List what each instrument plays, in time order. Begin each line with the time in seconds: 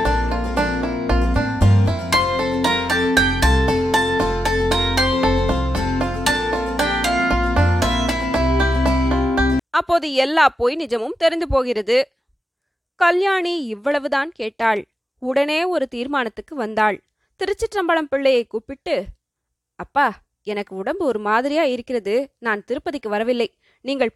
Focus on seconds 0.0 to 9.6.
Already playing: fiddle A4, mandolin A5
0.05 upright bass A#1, twelve-string acoustic guitar A#2 D3 F3 A#3 C4 F4, five-string banjo D4
0.31 five-string banjo F4
0.44 twelve-string acoustic guitar F3 A#3 C4 F4
0.56 twelve-string acoustic guitar A#2 D3 F3 A#3 C4 F4, five-string banjo D4
0.83 five-string banjo E4
1.09 upright bass A#1, five-string banjo F4
1.21 twelve-string acoustic guitar F3 A#3 C4 F4
1.34 upright bass A2, twelve-string acoustic guitar F3 A#3 C4 F4, five-string banjo D4
1.61 upright bass G2, twelve-string acoustic guitar A#2 D3 F3 A#3 C4 F4, five-string banjo F4
1.86 upright bass F2, twelve-string acoustic guitar F3 A#3 C4 F4, five-string banjo E4
1.99 twelve-string acoustic guitar F3 A#3 C4 F4
2.12 upright bass F1, twelve-string acoustic guitar F2 C3 F3 C4 F4 A4, five-string banjo F4, fiddle C5, mandolin C6
2.39 twelve-string acoustic guitar F3 C4 F4 A4, five-string banjo A4
2.51 twelve-string acoustic guitar F3 C4 F4 A4
2.64 twelve-string acoustic guitar F2 C3 F3 C4 F4 A4, five-string banjo F4, fiddle A#4, mandolin A#5
2.90 five-string banjo G4, fiddle A4, mandolin A5
3.03 twelve-string acoustic guitar F3 C4 F4 A4
3.16 upright bass F1, fiddle G4, five-string banjo A4, mandolin G5
3.29 twelve-string acoustic guitar F3 C4 F4 A4
3.42 upright bass C2, twelve-string acoustic guitar F3 C4 F4 A4, five-string banjo F4, fiddle A4, mandolin A5
3.68 upright bass F1, twelve-string acoustic guitar F2 C3 F3 C4 F4 A4, five-string banjo A4
3.93 twelve-string acoustic guitar F3 C4 F4 A4, five-string banjo F4, fiddle A4, mandolin A5
4.06 twelve-string acoustic guitar F3 C4 F4 A4
4.19 upright bass F1, twelve-string acoustic guitar F2 C3 F3 C4 F4 A4, five-string banjo F4
4.45 twelve-string acoustic guitar F3 C4 F4 A4, five-string banjo A4, fiddle A4, mandolin A5
4.59 twelve-string acoustic guitar F3 C4 F4 A4
4.71 twelve-string acoustic guitar F2 C3 F3 C4 F4 A4, five-string banjo F4, fiddle A#4, mandolin A#5
4.97 five-string banjo G4, fiddle C5, mandolin C6
5.10 twelve-string acoustic guitar F3 C4 F4 A4
5.23 upright bass F1, five-string banjo A4
5.36 twelve-string acoustic guitar F3 C4 F4 A4
5.48 upright bass C2, twelve-string acoustic guitar F3 C4 F4 A4, five-string banjo F4
5.75 upright bass F1, twelve-string acoustic guitar F2 C3 F3 C4 F4 A4, five-string banjo A4
6.00 twelve-string acoustic guitar F3 C4 F4 A4, five-string banjo F4
6.14 twelve-string acoustic guitar F3 C4 F4 A4
6.26 upright bass A#1, twelve-string acoustic guitar A#2 D3 F3 A#3 C4 F4, five-string banjo D4, fiddle A4, mandolin A5
6.53 twelve-string acoustic guitar F3 A#3 C4 F4, five-string banjo F4
6.66 twelve-string acoustic guitar F3 A#3 C4 F4
6.79 twelve-string acoustic guitar A#2 D3 F3 A#3 C4 F4, five-string banjo D4, fiddle G4, mandolin G5
7.04 five-string banjo E4, fiddle F4, mandolin F5
7.18 twelve-string acoustic guitar F3 A#3 C4 F4
7.31 upright bass A#1, five-string banjo F4
7.43 twelve-string acoustic guitar F3 A#3 C4 F4
7.56 upright bass F2, twelve-string acoustic guitar F3 A#3 C4 F4, five-string banjo D4
7.82 upright bass A#1, twelve-string acoustic guitar A#2 D3 F3 A#3 C4 F4, fiddle E4, five-string banjo F4, mandolin E5
8.08 twelve-string acoustic guitar F3 A#3 C4 F4, fiddle E4, five-string banjo E4, mandolin E5
8.20 twelve-string acoustic guitar F3 A#3 C4 F4
8.34 upright bass C2, twelve-string acoustic guitar C3 G3 C4 E4 G4, five-string banjo E4
8.59 twelve-string acoustic guitar G3 C4 E4 G4, five-string banjo G4
8.72 twelve-string acoustic guitar C4 E4 G4
8.86 twelve-string acoustic guitar C3 G3 C4 E4 G4, five-string banjo E4
9.11 five-string banjo F4
9.37 upright bass C2, five-string banjo G4
9.50 twelve-string acoustic guitar C4 E4 G4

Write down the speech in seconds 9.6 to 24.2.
அப்போது எல்லா பொய் நிஜமும் தெரிந்து போகிறது. கல்யாணி இவ்வளவுதான் கேட்டாள். உடனே ஒரு தீர்மானத்துக்கு வந்தாள். திருச்சிற்றம்பலம் பிள்ளையை கூப்பிட்டு அப்பா எனக்கு உடம்பு ஒரு மாதிரியா இருக்கிறது. நான் திருப்பதிக்கு வரவில்லை. நீங்கள்